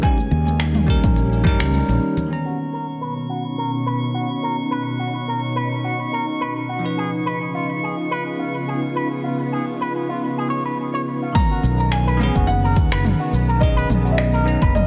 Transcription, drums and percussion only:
0.03 kick loud
0.03 shaker medium
0.18 high conga medium
0.18 shaker soft
0.31 muted conga medium
0.47 high conga medium
0.47 shaker medium
0.60 finger snap medium
0.60 shaker medium
0.75 mid tom medium
0.75 high conga medium
0.75 shaker soft
0.88 kick medium
1.04 kick loud
1.04 mid tom medium
1.04 shaker medium
1.16 muted conga medium
1.16 shaker medium
1.33 shaker soft
1.44 kick loud
1.44 low conga medium
1.60 finger snap medium
1.60 shaker medium
1.73 high conga medium
1.73 shaker medium
1.89 muted conga medium
1.89 shaker soft
2.17 low conga medium
2.17 shaker medium
11.35 kick loud
11.35 mid tom medium
11.35 shaker soft
11.52 shaker soft
11.64 shaker medium
11.80 shaker soft
11.92 finger snap medium
11.92 shaker soft
12.08 shaker soft
12.20 mid tom medium
12.20 shaker medium
12.36 kick medium
12.36 shaker soft
12.49 shaker soft
12.65 shaker soft
12.76 kick loud
12.76 shaker medium
12.92 finger snap medium
12.92 shaker soft
13.05 mid tom medium
13.05 shaker soft
13.34 shaker medium
13.49 shaker soft
13.61 kick loud
13.61 shaker soft
13.78 shaker soft
13.90 mid tom medium
13.90 shaker medium
14.07 shaker soft
14.18 finger snap medium
14.18 shaker soft
14.35 shaker soft
14.47 shaker medium
14.62 kick loud
14.62 shaker soft
14.75 mid tom medium
14.75 shaker soft

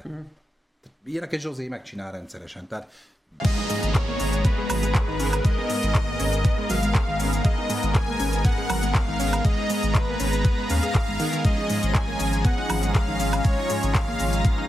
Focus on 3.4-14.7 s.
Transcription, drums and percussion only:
3.45 kick loud
3.45 closed hi-hat medium
3.45 crash loud
3.45 shaker soft
3.70 open hi-hat loud
3.70 shaker medium
3.83 closed hi-hat medium
3.83 shaker soft
3.95 kick loud
3.95 clap loud
3.95 closed hi-hat medium
3.95 shaker soft
4.20 open hi-hat loud
4.20 shaker medium
4.33 closed hi-hat medium
4.33 shaker soft
4.45 kick loud
4.45 closed hi-hat medium
4.45 shaker soft
4.70 open hi-hat loud
4.70 high woodblock medium
4.70 shaker medium
4.83 closed hi-hat medium
4.83 shaker soft
4.95 kick loud
4.95 clap loud
4.95 closed hi-hat medium
4.95 shaker soft
5.20 open hi-hat loud
5.20 shaker medium
5.33 closed hi-hat medium
5.33 high woodblock medium
5.33 shaker soft
5.45 kick loud
5.45 closed hi-hat medium
5.45 shaker soft
5.70 open hi-hat loud
5.70 shaker medium
5.83 closed hi-hat medium
5.83 shaker soft
5.95 kick loud
5.95 clap loud
5.95 closed hi-hat medium
5.95 shaker soft
6.20 open hi-hat loud
6.20 shaker medium
6.33 closed hi-hat medium
6.33 shaker soft
6.45 kick loud
6.45 closed hi-hat medium
6.45 shaker soft
6.70 open hi-hat loud
6.70 shaker medium
6.83 closed hi-hat medium
6.83 shaker soft
6.95 kick loud
6.95 clap loud
6.95 closed hi-hat medium
6.95 shaker soft
7.20 open hi-hat loud
7.20 shaker medium
7.33 closed hi-hat medium
7.33 shaker soft
7.45 kick loud
7.45 closed hi-hat medium
7.45 shaker soft
7.70 open hi-hat loud
7.70 shaker medium
7.83 closed hi-hat medium
7.83 shaker soft
7.95 kick loud
7.95 clap loud
7.95 closed hi-hat medium
7.95 shaker soft
8.20 open hi-hat loud
8.20 shaker medium
8.33 closed hi-hat medium
8.33 shaker soft
8.45 kick loud
8.45 closed hi-hat medium
8.45 shaker soft
8.70 open hi-hat loud
8.70 high woodblock medium
8.70 shaker medium
8.83 closed hi-hat medium
8.83 shaker soft
8.95 kick loud
8.95 clap loud
8.95 closed hi-hat medium
8.95 shaker soft
9.20 open hi-hat loud
9.20 shaker medium
9.33 closed hi-hat medium
9.33 high woodblock medium
9.33 shaker soft
9.45 kick loud
9.45 closed hi-hat medium
9.45 shaker soft
9.70 open hi-hat loud
9.70 shaker medium
9.83 closed hi-hat medium
9.83 shaker soft
9.95 kick loud
9.95 clap loud
9.95 closed hi-hat medium
9.95 shaker soft
10.20 open hi-hat loud
10.20 shaker medium
10.33 closed hi-hat medium
10.33 shaker soft
10.45 kick loud
10.45 closed hi-hat soft
10.45 shaker soft
10.70 open hi-hat loud
10.70 shaker medium
10.83 closed hi-hat medium
10.83 shaker soft
10.95 kick loud
10.95 clap loud
10.95 closed hi-hat medium
10.95 shaker soft
11.20 open hi-hat loud
11.20 shaker medium
11.33 closed hi-hat medium
11.33 shaker soft
11.45 kick loud
11.45 closed hi-hat medium
11.45 shaker soft
11.70 open hi-hat loud
11.70 shaker medium
11.83 closed hi-hat medium
11.83 shaker soft
11.95 kick loud
11.95 clap loud
11.95 closed hi-hat medium
11.95 shaker soft
12.20 open hi-hat loud
12.20 shaker medium
12.33 closed hi-hat medium
12.33 shaker soft
12.45 kick loud
12.45 closed hi-hat soft
12.45 shaker soft
12.70 open hi-hat loud
12.70 high woodblock medium
12.70 shaker medium
12.83 closed hi-hat medium
12.83 shaker soft
12.95 kick loud
12.95 clap loud
12.95 closed hi-hat medium
12.95 shaker soft
13.20 open hi-hat loud
13.20 shaker medium
13.33 closed hi-hat medium
13.33 high woodblock medium
13.33 shaker soft
13.45 kick loud
13.45 closed hi-hat medium
13.45 shaker soft
13.70 open hi-hat loud
13.70 shaker medium
13.83 closed hi-hat medium
13.83 shaker soft
13.95 kick loud
13.95 clap loud
13.95 closed hi-hat medium
13.95 shaker soft
14.20 open hi-hat loud
14.20 shaker medium
14.33 closed hi-hat medium
14.33 shaker soft
14.45 kick loud
14.45 closed hi-hat medium
14.45 shaker soft

